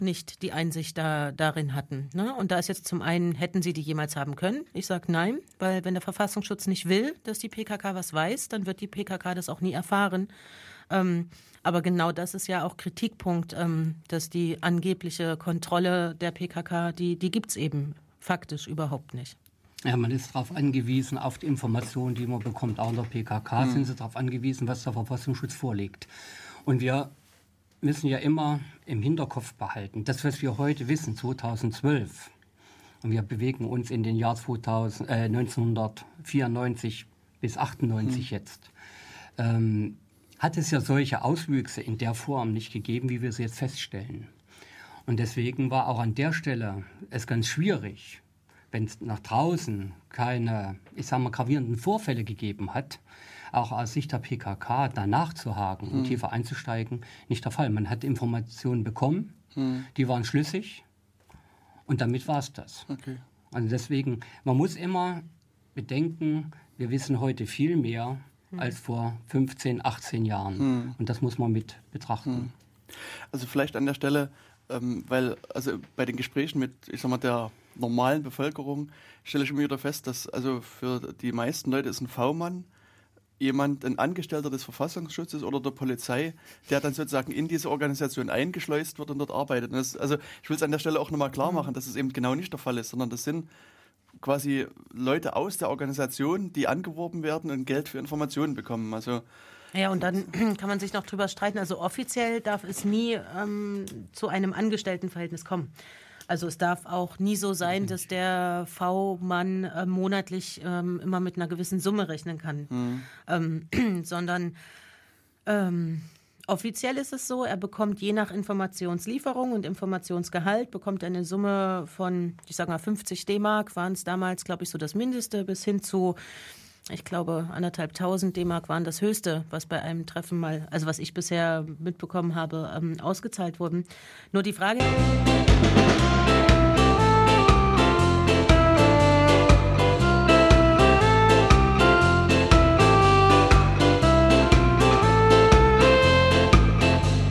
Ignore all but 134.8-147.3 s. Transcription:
Already playing: fingered electric bass G1, tenor saxophone C4
134.97 fingered electric bass B1, closed hi-hat, cabasa
135.26 clean electric guitar C4 E4 G4, upright piano C4 E4 G4 C5, closed hi-hat, cabasa
135.48 fingered electric bass G1, kick, snare, cabasa
135.62 snare
135.76 upright piano C4 E4 G4 C5, clean electric guitar C4 E4 G4, snare, cabasa
135.87 snare
135.98 fingered electric bass C2, tenor saxophone F4, crash, cabasa
136.26 clean electric guitar C4 E4 A4, upright piano C4 E4 G4 A4, tenor saxophone E4, closed hi-hat, cabasa
136.49 fingered electric bass B1, kick, cross-stick, closed hi-hat, cabasa
136.76 fingered electric bass C2, clean electric guitar C4 E4 A4, upright piano C4 E4 G4 A4, tenor saxophone G4, closed hi-hat, cabasa
136.98 fingered electric bass A1, tenor saxophone A4, closed hi-hat, cabasa
137.26 clean electric guitar C4 G4 A4, upright piano C4 E4 G4 A4, closed hi-hat, cabasa
137.38 tenor saxophone G4
137.48 fingered electric bass C2, kick, cross-stick, closed hi-hat, cabasa
137.77 clean electric guitar C4 G4 A4, upright piano C4 E4 G4 A4, tenor saxophone F4, closed hi-hat, cabasa
137.99 fingered electric bass F1, closed hi-hat, cabasa
138.27 clean electric guitar C4 E4 A4, upright piano C4 E4 F4 A4, closed hi-hat, cabasa
138.49 fingered electric bass E1, tenor saxophone E4, kick, cross-stick, closed hi-hat, cabasa
138.77 fingered electric bass A1, clean electric guitar C4 E4 A4, upright piano C4 E4 F4 A4, tenor saxophone D4, closed hi-hat, cabasa
139.00 fingered electric bass G1, closed hi-hat, cabasa
139.28 clean electric guitar D4 F4 B4, upright piano D4 F4 G4 B4, closed hi-hat, cabasa
139.49 fingered electric bass G1, kick, cross-stick, closed hi-hat, cabasa
139.78 upright piano D4 F4 G4 B4, clean electric guitar D4 F4 B4, open hi-hat, cabasa
140.00 fingered electric bass C2, tenor saxophone F4, closed hi-hat, cabasa
140.28 clean electric guitar C4 E4 A4, upright piano E4 G4 A4 C5, tenor saxophone E4, closed hi-hat, cabasa
140.50 fingered electric bass B1, kick, cross-stick, closed hi-hat, cabasa
140.78 fingered electric bass C2, clean electric guitar C4 E4 A4, upright piano E4 G4 A4 C5, tenor saxophone G4, closed hi-hat, cabasa
141.01 fingered electric bass A1, tenor saxophone A4, closed hi-hat, cabasa
141.29 clean electric guitar C4 G4 A4, upright piano E4 G4 A4 C5, closed hi-hat, cabasa
141.34 tenor saxophone A4
141.41 tenor saxophone G4
141.50 fingered electric bass C2, kick, cross-stick, closed hi-hat, cabasa
141.79 clean electric guitar C4 G4 A4, upright piano E4 G4 A4 C5, tenor saxophone F4, closed hi-hat, cabasa
142.01 fingered electric bass F1, closed hi-hat, cabasa
142.29 clean electric guitar C4 E4 A4, upright piano E4 F4 A4 C5, closed hi-hat, cabasa
142.51 fingered electric bass E1, tenor saxophone E4, kick, cross-stick, closed hi-hat, cabasa
142.79 fingered electric bass A1, clean electric guitar C4 E4 A4, upright piano E4 F4 A4 C5, tenor saxophone G4, closed hi-hat, cabasa
143.01 fingered electric bass G1, closed hi-hat, cabasa
143.29 upright piano D4 F4 G4 B4, clean electric guitar D4 F4 B4, closed hi-hat, cabasa
143.51 fingered electric bass G1, kick, cross-stick, closed hi-hat, cabasa
143.79 upright piano D4 F4 G4 B4, clean electric guitar D4 F4 B4, closed hi-hat, cabasa
144.02 fingered electric bass C2, tenor saxophone E4, closed hi-hat, cabasa
144.29 clean electric guitar C4 E4 A4, upright piano E4 G4 A4 C5, closed hi-hat, cabasa
144.42 tenor saxophone F4
144.52 fingered electric bass B1, kick, cross-stick, closed hi-hat, cabasa
144.80 clean electric guitar C4 E4 A4, upright piano E4 G4 A4 C5, tenor saxophone G4, closed hi-hat, cabasa
144.91 cross-stick
145.02 fingered electric bass A1, tenor saxophone A4, closed hi-hat, cabasa
145.30 clean electric guitar C4 G4 A4, upright piano E4 G4 A4 C5, closed hi-hat, cabasa
145.52 fingered electric bass C2, kick, cross-stick, closed hi-hat, cabasa
145.79 clean electric guitar C4 G4 A4, upright piano E4 G4 A4 C5, tenor saxophone C5, cross-stick, closed hi-hat, cabasa
146.02 fingered electric bass F1, closed hi-hat, cabasa
146.31 clean electric guitar C4 E4 A4, upright piano E4 F4 A4 C5, closed hi-hat, cabasa
146.53 fingered electric bass A1, kick, cross-stick, closed hi-hat, cabasa
146.81 fingered electric bass F1, clean electric guitar C4 E4 A4, upright piano E4 F4 A4 C5, closed hi-hat, cabasa
147.03 fingered electric bass G1, closed hi-hat, cabasa

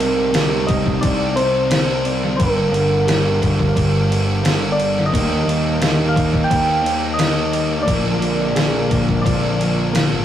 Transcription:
Already playing: distorted electric guitar C3 G3 C4, ambient pad D#4 A#4 G5 C6, overdriven electric guitar D#4 G4, soft synth lead A#4, clean electric guitar A#4
0.00 fingered electric bass C2, crash
0.33 distorted electric guitar C3 G3 C4, clean electric guitar G4, snare, crash
0.67 clean electric guitar A#4, soft synth lead D#5, kick, crash
0.86 kick
1.01 fingered electric bass C2, clean electric guitar C5, soft synth lead D5, kick, crash
1.36 distorted electric guitar C3 G3 C4, soft synth lead C5, crash
1.70 distorted electric guitar C3 G3 C4, clean electric guitar A#4, snare, crash
2.04 distorted electric guitar C4, clean electric guitar D5, crash
2.08 distorted electric guitar G3
2.24 snare
2.37 fingered electric bass G1, distorted electric guitar G2 D3, overdriven electric guitar A#3 D4, soft synth lead A#4, clean electric guitar A#4, ambient pad F5 G5 D6, kick, crash
2.41 distorted electric guitar G3, overdriven electric guitar G4
2.71 fingered electric bass G1, crash
3.06 distorted electric guitar G2 D3 G3, clean electric guitar G4, snare, crash
3.42 clean electric guitar A#4, kick, crash
3.59 kick
3.75 fingered electric bass G1, clean electric guitar C5, kick, crash
4.09 distorted electric guitar G2 D3 G3, crash
4.43 distorted electric guitar G2 D3 G3, clean electric guitar A#4, snare, crash
4.72 soft synth lead D5
4.78 distorted electric guitar D3 G3, clean electric guitar D5, crash
4.98 snare
5.06 soft synth lead D#5
5.12 fingered electric bass D#2, distorted electric guitar D#3 A#3 D#4, overdriven electric guitar G3 G4, clean electric guitar A#4, ambient pad A#4 D#5 D6, kick, crash
5.47 fingered electric bass D#2, crash
5.81 distorted electric guitar D#3 A#3 D#4, clean electric guitar G4, snare, crash
6.09 soft synth lead F5
6.16 clean electric guitar A#4, kick, crash
6.34 kick
6.44 soft synth lead G5
6.51 fingered electric bass D#2, clean electric guitar C5, kick, crash
6.82 distorted electric guitar D#3 A#3 D#4
6.86 crash
7.14 distorted electric guitar D#3, soft synth lead D#5
7.19 distorted electric guitar A#3 D#4, clean electric guitar A#4, snare, crash
7.53 distorted electric guitar A#3 D#4, clean electric guitar D6, crash
7.83 ambient pad A#4 F5 G#5, soft synth lead D5
7.87 fingered electric bass A#1, distorted electric guitar A#2 F3, overdriven electric guitar D3 D4 G#4, clean electric guitar A#4, kick, crash
7.91 distorted electric guitar A#3
8.19 fingered electric bass A#1, crash
8.55 distorted electric guitar A#2 F3 A#3, clean electric guitar G#4, snare, crash
8.90 clean electric guitar A#4, kick, crash
9.09 kick
9.22 fingered electric bass A#1, clean electric guitar C5, soft synth lead D5
9.26 kick, crash
9.59 distorted electric guitar A#2 F3 A#3, crash
9.93 distorted electric guitar A#2 F3 A#3, clean electric guitar A#4, snare, crash
10.12 fingered electric bass G#1

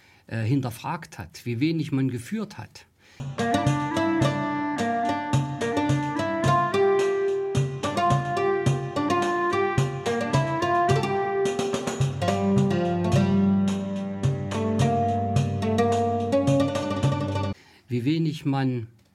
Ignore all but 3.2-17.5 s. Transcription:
3.38 clarinet A#3, oud A#3, riq, darbuka tek
3.52 clarinet D4, oud D4
3.58 clarinet E4
3.64 clarinet D4, riq, darbuka dum
3.80 riq
3.91 clarinet E4, riq, darbuka ka
3.97 oud E4
4.09 darbuka ka
4.20 clarinet D4, riq, darbuka dum
4.25 oud D4
4.77 clarinet A#3, oud A#3, riq, darbuka tek
5.04 clarinet D4, riq, darbuka ka
5.09 oud D4
5.33 riq, darbuka dum
5.59 clarinet A#3, oud A#3, riq, darbuka tek
5.73 clarinet D4
5.77 oud D4
5.89 riq, darbuka dum
6.03 riq
6.16 clarinet E4, oud E4, riq, darbuka ka
6.31 darbuka ka
6.43 clarinet F4, riq, darbuka dum
6.48 oud F4
6.73 clarinet G4, oud G4
6.99 riq, darbuka tek
7.28 riq, darbuka ka
7.55 riq, darbuka dum
7.82 clarinet D4, oud D4, riq, darbuka tek
7.96 clarinet F4, oud F4
8.10 riq, darbuka dum
8.25 riq
8.37 oud G4, clarinet G4, darbuka ka
8.54 darbuka ka
8.66 riq, darbuka dum
8.95 clarinet D4, oud D4
9.09 clarinet F4, oud F4
9.22 riq, darbuka tek
9.50 clarinet G4, oud G4, riq, darbuka ka
9.78 riq, darbuka dum
10.06 oud A#3, clarinet A#3, riq, darbuka tek
10.21 oud D4
10.32 clarinet E4, oud E4, riq, darbuka dum
10.47 riq, darbuka ka
10.61 clarinet F4, oud F4, riq, darbuka ka
10.75 riq, darbuka ka
10.88 clarinet G4, oud G4, riq, darbuka dum
10.96 oud A4
11.02 clarinet G4, oud G4
11.45 riq, darbuka tek
11.59 riq, darbuka ka
11.73 riq, darbuka tek
11.87 riq, darbuka ka
12.00 cello section G2, riq, darbuka dum
12.22 oud F3
12.28 oud G3, riq, darbuka tek
12.56 riq, darbuka dum
12.70 oud F3
12.85 riq
13.04 oud A3
13.12 oud G3, riq, darbuka dum
13.68 riq, darbuka tek
13.96 riq
14.23 riq, darbuka dum
14.51 oud A3, riq, darbuka tek
14.79 oud A#3, riq, darbuka dum
15.08 riq
15.36 riq, darbuka dum
15.62 oud A3
15.78 oud A#3
15.92 riq, darbuka tek
16.20 riq
16.32 oud C#4
16.47 cello section G2, riq, darbuka dum
16.60 oud D4
16.68 oud D4
16.75 oud D4, riq, darbuka tek
16.82 oud D4
16.90 oud D4
16.96 oud D4
17.03 oud D4, riq, darbuka dum
17.12 oud D4
17.20 oud D4
17.28 oud D4, riq
17.35 oud D4
17.43 oud D4

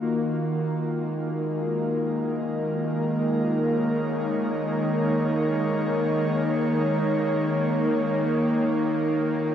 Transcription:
Already playing: analog synth pad D#3 A#3 F4 F#4, synth drone D#3 A#3
0.88 analog synth pad G#3
1.25 analog synth pad A#4
2.01 analog synth pad D#4
3.53 analog synth pad C#5
8.23 analog synth pad D#3
8.80 analog synth pad A#3
9.30 analog synth pad F4

